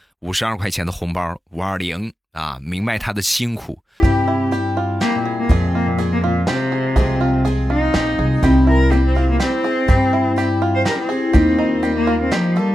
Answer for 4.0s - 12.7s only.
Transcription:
<<
  \new Staff \with { instrumentName = "Five-string banjo" } { \time 3/4 \key c \phrygian \tempo 4 = 123 g'8 e'8 g'8 f'8 g'8 aes'8 | aes'8 f'8 aes'8 f'8 g'8 aes'8 | aes'8 f'8 aes'8 f'8 g'8 aes'8 | g'8 e'8 g'8 f'8 g'8 aes'8 |
g'8 e'8 g'8 f'8 g'8 aes'8 | g'8 ees'8 g'8 f'8 g'8 a'8 | }
  \new Staff \with { instrumentName = "Marimba" } { \time 3/4 \key c \phrygian r2. | r2. | r2. | c'2.~ |
c'2. | ees'2. | }
  \new Staff \with { instrumentName = "Twelve-string acoustic guitar" } { \time 3/4 \key c \phrygian <c g c' e' g'>4 <g c' e' g'>4 <g c' e' g'>4 | <f, c f aes c' f'>4 <f aes c' f'>4 <f aes c' f'>4 | <f, c f aes c' f'>4 <f aes c' f'>4 <f aes c' f'>4 | <c g c' e' g'>4 <g c' e' g'>8 <c' e' g'>8 <g c' e' g'>8 <c' e' g'>8 |
<c g c' e' g'>4 <g c' e' g'>4 <g c' e' g'>8 <c' e' g'>8 | <ees g bes ees' f'>4 <g bes ees' f'>4 <g bes ees' f'>8 <bes ees' f'>8 | }
  \new Staff \with { instrumentName = "Cello" } { \time 3/4 \key c \phrygian g'4 r4 bes16 bes,16 r16 bes16 | bes,16 r16 bes16 bes,16 r16 bes16 bes,8 c4~ | c4 r8 ees'4. | r8 bes'8 bes16 c'8 bes16 c'4~ |
c'4 r8. c''16 bes'16 c'8.~ | c'4~ c'16 bes8 c'16 f8 g8 | }
  \new Staff \with { instrumentName = "Upright bass" } { \clef bass \time 3/4 \key c \phrygian g,2 r4 | f,2 r4 | c,2 bes,,8 c,8 | c,2 r4 |
g,2 r4 | ees,2 r4 | }
  \new DrumStaff \with { instrumentName = "Drums" } \drummode { \time 3/4 <hh bd>4 hh4 <hh sn>4 | <hh bd>4 hh4 <hh sn>4 | <hh bd>4 hh4 <hh sn>4 | <hh bd>4 hh4 <hh sn>4 |
<hh bd>4 hh4 <hh sn>4 | <hh bd>4 hh4 <hh sn>4 | }
>>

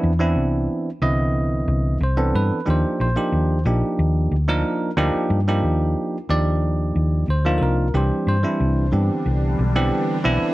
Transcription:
<<
  \new Staff \with { instrumentName = "Tine electric piano" } { \time 4/4 \key c \major \tempo 4 = 91 << { r4. ees''4. c''8 b'8 | c''8 c''4 r2 r8 | r4. d''4. c''8 <a' bes'>8 | c''8 c''4 r2 r8 | } \\ { <e b c' d' e'>16 <e b c' d' e'>4 r16 <d e b c' e'>4. r16 <e b c' d' a'>8. | <f bes d' ees' g'>8. <f bes d' ees' g'>8. <f bes d' ees' g'>4 r16 <f bes d' ees' bes'>8. <f bes d' ees' g'>8~ | <f bes d' ees' g'>16 <f bes d' ees' g'>4 r16 <f bes d' ees' g'>4. r16 <f bes d' ees' f'>8. | <e g c' d' g'>8. <e g c' d' e'>8. <e b c' d' g'>4 r16 <e b c' d' g'>8. <e b c' d' e'>8 | } >> }
  \new Staff \with { instrumentName = "Ambient pad" } { \clef bass \time 4/4 \key c \major r1 | r1 | r1 | <d e g d'>1 | }
  \new Staff \with { instrumentName = "Fingered electric bass" } { \clef bass \time 4/4 \key c \major e,8 c,8 r8 c,4 c,8 c,8 g,16 r16 | ees,16 r16 bes,,16 r16 ees,8 bes,,16 r16 ees,8 d,8 r8 d,16 r16 | g,8 ees,8 r8 ees,4 ees,8 d,8 c,8 | c,16 r16 g,16 r16 c,8 g,16 r16 c,8 b,,8 r8 b,,16 r16 | }
>>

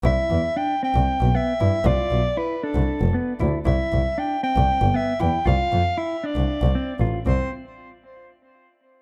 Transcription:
<<
  \new Staff \with { instrumentName = "Soprano saxophone" } { \time 7/8 \key c \major \tempo 4 = 116 e''4 g''8 g''4 e''4 | d''4 b'8 a'4 r4 | e''4 g''8 g''4 e''8 g''8 | f''4 e''8 d''4. r8 |
c''8 r2. | }
  \new Staff \with { instrumentName = "Clean electric guitar" } { \time 7/8 \key c \major e'4 d'8 c'4 b8 e'8 | f'4 e'8 d'4 b8 e'8 | e'4 d'8 c'4 b8 e'8 | f'4 e'8 d'4 c'8 f'8 |
c'8 r2. | }
  \new Staff \with { instrumentName = "Double bass" } { \clef bass \time 7/8 \key c \major c,8 e,4~ e,16 c,8 b,,8 r16 g,8 | c,8 b,,4~ b,,16 c,8 f,,8 r16 d,8 | c,8 c,4~ c,16 c,8 g,,8 r16 e,8 | c,8 f,4~ f,16 c,8 c,8 r16 a,,8 |
c,8 r2. | }
>>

